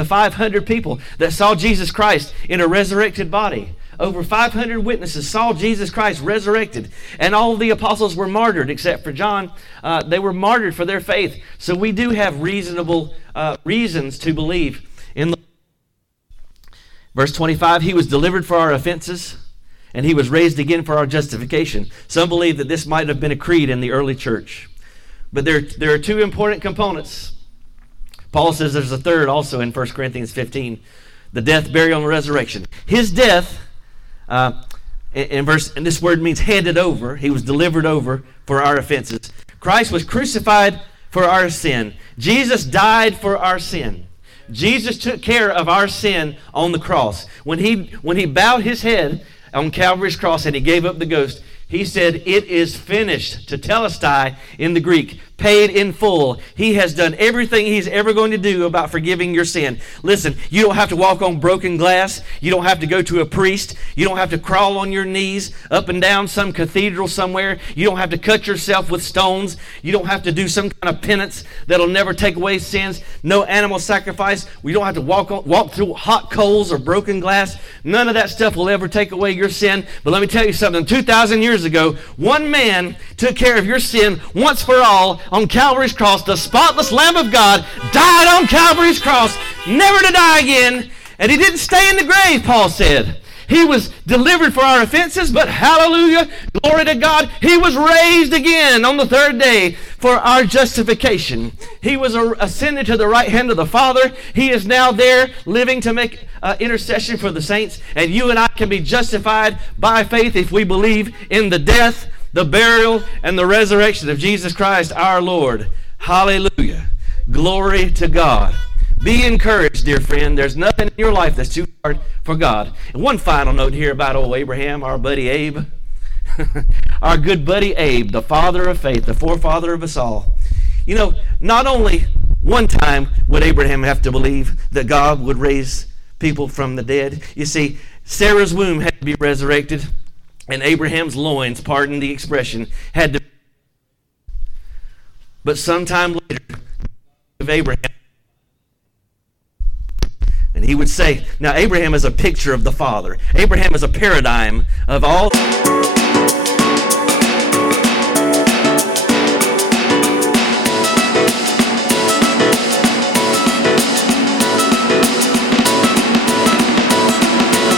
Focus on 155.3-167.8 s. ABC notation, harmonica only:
X:1
M:4/4
L:1/16
Q:"Swing 16ths" 1/4=96
K:Bm
V:1 name="Harmonica"
z16 | z16 | z2 B e e z4 z B e e z3 | z2 B e e z4 z B e e z3 |
z2 B e z2 B e z2 B e z2 B e |]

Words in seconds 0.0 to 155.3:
the 500 people that saw Jesus Christ in a resurrected body. Over 500 witnesses saw Jesus Christ resurrected, and all the apostles were martyred except for John. Uh, they were martyred for their faith. So we do have reasonable uh, reasons to believe in the. Verse 25 He was delivered for our offenses, and he was raised again for our justification. Some believe that this might have been a creed in the early church. But there, there are two important components. Paul says there's a third also in 1 Corinthians 15 the death, burial, and resurrection. His death uh, in verse, and this word means handed over. He was delivered over for our offenses. Christ was crucified for our sin. Jesus died for our sin. Jesus took care of our sin on the cross. When he, when he bowed his head on Calvary's cross and he gave up the ghost, he said, It is finished. Tetelestai in the Greek paid in full. He has done everything he's ever going to do about forgiving your sin. Listen, you don't have to walk on broken glass. You don't have to go to a priest. You don't have to crawl on your knees up and down some cathedral somewhere. You don't have to cut yourself with stones. You don't have to do some kind of penance that'll never take away sins. No animal sacrifice. We don't have to walk on, walk through hot coals or broken glass. None of that stuff will ever take away your sin. But let me tell you something. 2,000 years ago, one man took care of your sin once for all on Calvary's cross. The spotless Lamb of God died on Calvary's cross, never to die again. And he didn't stay in the grave, Paul said. He was delivered for our offenses, but hallelujah, glory to God, he was raised again on the third day for our justification. He was ascended to the right hand of the Father. He is now there living to make uh, intercession for the saints, and you and I can be justified by faith if we believe in the death, the burial, and the resurrection of Jesus Christ our Lord. Hallelujah. Glory to God. Be encouraged, dear friend. There's nothing in your life that's too hard for God. And one final note here about old Abraham, our buddy Abe. our good buddy Abe, the father of faith, the forefather of us all. You know, not only one time would Abraham have to believe that God would raise people from the dead. You see, Sarah's womb had to be resurrected and Abraham's loins, pardon the expression, had to. But sometime later, of Abraham, and he would say, now Abraham is a picture of the Father. Abraham is a paradigm of all